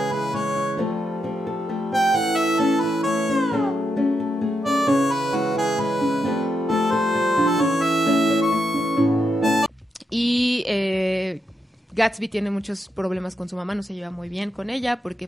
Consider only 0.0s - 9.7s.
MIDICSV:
0, 0, Header, 1, 5, 480
1, 0, Start_track
1, 0, Key_signature, 3, "major"
1, 0, Tempo, 454201
1, 831, Time_signature, 3, 2, 24, 8
1, 10210, End_track
2, 0, Start_track
2, 0, Title_t, "Harmonica"
2, 0, Program_c, 0, 22
2, 0, Note_on_c, 0, 68, 72
2, 133, Note_on_c, 0, 71, 81
2, 149, Note_off_c, 0, 68, 0
2, 370, Note_on_c, 0, 73, 86
2, 386, Note_off_c, 0, 71, 0
2, 840, Note_off_c, 0, 73, 0
2, 2046, Note_on_c, 0, 79, 101
2, 2280, Note_on_c, 0, 78, 104
2, 2296, Note_off_c, 0, 79, 0
2, 2506, Note_on_c, 0, 76, 92
2, 2522, Note_off_c, 0, 78, 0
2, 2746, Note_on_c, 0, 69, 81
2, 2762, Note_off_c, 0, 76, 0
2, 2964, Note_on_c, 0, 71, 77
2, 2980, Note_off_c, 0, 69, 0
2, 3201, Note_off_c, 0, 71, 0
2, 3207, Note_on_c, 0, 73, 77
2, 3898, Note_off_c, 0, 73, 0
2, 4918, Note_on_c, 0, 74, 91
2, 5161, Note_on_c, 0, 73, 97
2, 5177, Note_off_c, 0, 74, 0
2, 5410, Note_on_c, 0, 71, 96
2, 5426, Note_off_c, 0, 73, 0
2, 5669, Note_on_c, 0, 66, 86
2, 5685, Note_off_c, 0, 71, 0
2, 5891, Note_off_c, 0, 66, 0
2, 5898, Note_on_c, 0, 68, 85
2, 6130, Note_on_c, 0, 71, 84
2, 6146, Note_off_c, 0, 68, 0
2, 6842, Note_off_c, 0, 71, 0
2, 7062, Note_on_c, 0, 69, 78
2, 7308, Note_on_c, 0, 72, 85
2, 7324, Note_off_c, 0, 69, 0
2, 7916, Note_on_c, 0, 69, 88
2, 7932, Note_off_c, 0, 72, 0
2, 8043, Note_on_c, 0, 73, 94
2, 8059, Note_off_c, 0, 69, 0
2, 8282, Note_on_c, 0, 76, 97
2, 8297, Note_off_c, 0, 73, 0
2, 8876, Note_off_c, 0, 76, 0
2, 8897, Note_on_c, 0, 85, 98
2, 9561, Note_off_c, 0, 85, 0
2, 9968, Note_on_c, 0, 81, 108
2, 10210, Note_off_c, 0, 81, 0
2, 10210, End_track
3, 0, Start_track
3, 0, Title_t, "Felt piano"
3, 0, Program_c, 1, 0
3, 5149, Note_on_c, 1, 61, 89
3, 5621, Note_off_c, 1, 61, 0
3, 5629, Note_on_c, 1, 64, 76
3, 6102, Note_off_c, 1, 64, 0
3, 6351, Note_on_c, 1, 61, 75
3, 6587, Note_off_c, 1, 61, 0
3, 6589, Note_on_c, 1, 60, 83
3, 7061, Note_off_c, 1, 60, 0
3, 7071, Note_on_c, 1, 65, 79
3, 7542, Note_off_c, 1, 65, 0
3, 7793, Note_on_c, 1, 62, 76
3, 8028, Note_off_c, 1, 62, 0
3, 8034, Note_on_c, 1, 61, 92
3, 8503, Note_off_c, 1, 61, 0
3, 8517, Note_on_c, 1, 64, 81
3, 8984, Note_off_c, 1, 64, 0
3, 9233, Note_on_c, 1, 61, 76
3, 9458, Note_off_c, 1, 61, 0
3, 9474, Note_on_c, 1, 61, 93
3, 9943, Note_off_c, 1, 61, 0
3, 9951, Note_on_c, 1, 64, 83
3, 10210, Note_off_c, 1, 64, 0
3, 10210, End_track
4, 0, Start_track
4, 0, Title_t, "Harmonium"
4, 0, Program_c, 2, 20
4, 0, Note_on_c, 2, 52, 64
4, 0, Note_on_c, 2, 61, 59
4, 0, Note_on_c, 2, 71, 71
4, 816, Note_off_c, 2, 61, 0
4, 818, Note_off_c, 2, 71, 0
4, 822, Note_off_c, 2, 52, 0
4, 825, Note_on_c, 2, 69, 74
4, 831, Note_on_c, 2, 55, 72
4, 836, Note_on_c, 2, 65, 64
4, 2247, Note_off_c, 2, 69, 0
4, 2258, Note_off_c, 2, 55, 0
4, 2260, Note_off_c, 2, 65, 0
4, 2263, Note_on_c, 2, 69, 79
4, 2270, Note_on_c, 2, 52, 69
4, 2272, Note_on_c, 2, 61, 62
4, 3694, Note_off_c, 2, 69, 0
4, 3698, Note_off_c, 2, 52, 0
4, 3699, Note_off_c, 2, 61, 0
4, 3722, Note_on_c, 2, 54, 68
4, 3722, Note_on_c, 2, 57, 61
4, 5140, Note_on_c, 2, 61, 65
4, 5141, Note_on_c, 2, 52, 69
4, 5144, Note_off_c, 2, 54, 0
4, 5144, Note_off_c, 2, 57, 0
4, 5145, Note_on_c, 2, 71, 83
4, 6572, Note_off_c, 2, 61, 0
4, 6573, Note_off_c, 2, 52, 0
4, 6575, Note_off_c, 2, 71, 0
4, 6584, Note_on_c, 2, 69, 89
4, 6587, Note_on_c, 2, 65, 65
4, 6589, Note_on_c, 2, 55, 72
4, 8015, Note_off_c, 2, 65, 0
4, 8016, Note_off_c, 2, 55, 0
4, 8031, Note_on_c, 2, 61, 68
4, 8034, Note_on_c, 2, 52, 72
4, 9437, Note_off_c, 2, 69, 0
4, 9456, Note_off_c, 2, 61, 0
4, 9457, Note_off_c, 2, 52, 0
4, 9463, Note_on_c, 2, 49, 80
4, 9465, Note_on_c, 2, 69, 85
4, 9471, Note_on_c, 2, 59, 71
4, 10210, Note_off_c, 2, 49, 0
4, 10210, Note_off_c, 2, 59, 0
4, 10210, Note_off_c, 2, 69, 0
4, 10210, End_track
5, 0, Start_track
5, 0, Title_t, "Nylon-string guitar"
5, 0, Program_c, 3, 24
5, 0, Note_on_c, 3, 49, 69
5, 0, Note_on_c, 3, 56, 60
5, 0, Note_on_c, 3, 64, 60
5, 116, Note_on_c, 3, 68, 53
5, 341, Note_off_c, 3, 56, 0
5, 353, Note_on_c, 3, 56, 59
5, 354, Note_off_c, 3, 68, 0
5, 364, Note_on_c, 3, 68, 55
5, 577, Note_off_c, 3, 64, 0
5, 590, Note_on_c, 3, 64, 50
5, 800, Note_off_c, 3, 49, 0
5, 802, Note_off_c, 3, 64, 0
5, 803, Note_off_c, 3, 56, 0
5, 809, Note_off_c, 3, 68, 0
5, 814, Note_on_c, 3, 53, 69
5, 827, Note_on_c, 3, 57, 59
5, 830, Note_on_c, 3, 60, 55
5, 839, Note_on_c, 3, 67, 60
5, 846, Note_on_c, 3, 69, 61
5, 1298, Note_off_c, 3, 57, 0
5, 1299, Note_off_c, 3, 60, 0
5, 1302, Note_on_c, 3, 57, 61
5, 1311, Note_on_c, 3, 60, 61
5, 1546, Note_off_c, 3, 69, 0
5, 1550, Note_on_c, 3, 69, 60
5, 1780, Note_off_c, 3, 67, 0
5, 1783, Note_off_c, 3, 57, 0
5, 1787, Note_on_c, 3, 57, 58
5, 1793, Note_on_c, 3, 67, 54
5, 2020, Note_off_c, 3, 60, 0
5, 2032, Note_on_c, 3, 60, 56
5, 2234, Note_off_c, 3, 53, 0
5, 2244, Note_off_c, 3, 67, 0
5, 2261, Note_on_c, 3, 52, 73
5, 2264, Note_on_c, 3, 64, 56
5, 2272, Note_off_c, 3, 60, 0
5, 2730, Note_off_c, 3, 57, 0
5, 2734, Note_on_c, 3, 57, 63
5, 2741, Note_on_c, 3, 61, 60
5, 2988, Note_off_c, 3, 64, 0
5, 2998, Note_on_c, 3, 64, 55
5, 3215, Note_off_c, 3, 57, 0
5, 3221, Note_off_c, 3, 64, 0
5, 3228, Note_on_c, 3, 57, 57
5, 3233, Note_on_c, 3, 64, 57
5, 3471, Note_off_c, 3, 61, 0
5, 3476, Note_on_c, 3, 61, 59
5, 3679, Note_off_c, 3, 52, 0
5, 3682, Note_off_c, 3, 57, 0
5, 3712, Note_off_c, 3, 69, 0
5, 3713, Note_off_c, 3, 64, 0
5, 3714, Note_on_c, 3, 54, 68
5, 3724, Note_off_c, 3, 61, 0
5, 3725, Note_on_c, 3, 57, 54
5, 3728, Note_on_c, 3, 61, 57
5, 3734, Note_on_c, 3, 68, 61
5, 3742, Note_on_c, 3, 69, 65
5, 4177, Note_off_c, 3, 57, 0
5, 4190, Note_on_c, 3, 57, 62
5, 4191, Note_off_c, 3, 61, 0
5, 4195, Note_on_c, 3, 61, 63
5, 4424, Note_off_c, 3, 69, 0
5, 4437, Note_on_c, 3, 69, 55
5, 4651, Note_off_c, 3, 57, 0
5, 4652, Note_off_c, 3, 68, 0
5, 4663, Note_on_c, 3, 57, 58
5, 4665, Note_on_c, 3, 68, 55
5, 4908, Note_off_c, 3, 61, 0
5, 4921, Note_on_c, 3, 61, 58
5, 5120, Note_off_c, 3, 57, 0
5, 5120, Note_off_c, 3, 68, 0
5, 5125, Note_off_c, 3, 54, 0
5, 5128, Note_off_c, 3, 61, 0
5, 5143, Note_on_c, 3, 49, 70
5, 5150, Note_on_c, 3, 68, 61
5, 5155, Note_off_c, 3, 69, 0
5, 5628, Note_on_c, 3, 56, 62
5, 5641, Note_on_c, 3, 64, 59
5, 5859, Note_off_c, 3, 64, 0
5, 5871, Note_on_c, 3, 64, 57
5, 6100, Note_off_c, 3, 68, 0
5, 6101, Note_off_c, 3, 56, 0
5, 6113, Note_on_c, 3, 56, 62
5, 6114, Note_on_c, 3, 68, 58
5, 6345, Note_off_c, 3, 64, 0
5, 6358, Note_on_c, 3, 64, 55
5, 6559, Note_off_c, 3, 49, 0
5, 6564, Note_off_c, 3, 68, 0
5, 6565, Note_off_c, 3, 56, 0
5, 6567, Note_off_c, 3, 64, 0
5, 6596, Note_on_c, 3, 53, 70
5, 6604, Note_on_c, 3, 57, 63
5, 6609, Note_on_c, 3, 60, 62
5, 6619, Note_on_c, 3, 67, 63
5, 6627, Note_on_c, 3, 69, 63
5, 7070, Note_off_c, 3, 57, 0
5, 7075, Note_on_c, 3, 57, 68
5, 7076, Note_off_c, 3, 60, 0
5, 7089, Note_on_c, 3, 60, 65
5, 7313, Note_off_c, 3, 69, 0
5, 7318, Note_on_c, 3, 69, 65
5, 7552, Note_off_c, 3, 57, 0
5, 7556, Note_on_c, 3, 55, 63
5, 7779, Note_off_c, 3, 53, 0
5, 7792, Note_on_c, 3, 53, 67
5, 7794, Note_off_c, 3, 55, 0
5, 8016, Note_off_c, 3, 67, 0
5, 8027, Note_off_c, 3, 53, 0
5, 8031, Note_on_c, 3, 52, 74
5, 8037, Note_on_c, 3, 64, 60
5, 8040, Note_off_c, 3, 60, 0
5, 8519, Note_on_c, 3, 57, 74
5, 8524, Note_on_c, 3, 61, 66
5, 8765, Note_off_c, 3, 69, 0
5, 8769, Note_on_c, 3, 73, 64
5, 8990, Note_off_c, 3, 57, 0
5, 9001, Note_off_c, 3, 64, 0
5, 9002, Note_on_c, 3, 57, 65
5, 9005, Note_on_c, 3, 64, 62
5, 9244, Note_off_c, 3, 61, 0
5, 9248, Note_on_c, 3, 61, 58
5, 9448, Note_off_c, 3, 57, 0
5, 9474, Note_off_c, 3, 64, 0
5, 9474, Note_on_c, 3, 45, 76
5, 9479, Note_on_c, 3, 64, 65
5, 9961, Note_on_c, 3, 57, 75
5, 9966, Note_off_c, 3, 61, 0
5, 9970, Note_on_c, 3, 61, 65
5, 10200, Note_off_c, 3, 73, 0
5, 10210, Note_off_c, 3, 45, 0
5, 10210, Note_off_c, 3, 52, 0
5, 10210, Note_off_c, 3, 57, 0
5, 10210, Note_off_c, 3, 61, 0
5, 10210, Note_off_c, 3, 64, 0
5, 10210, End_track
0, 0, End_of_file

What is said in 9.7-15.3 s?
Y eh, Gatsby tiene muchos problemas con su mamá, no se lleva muy bien con ella, porque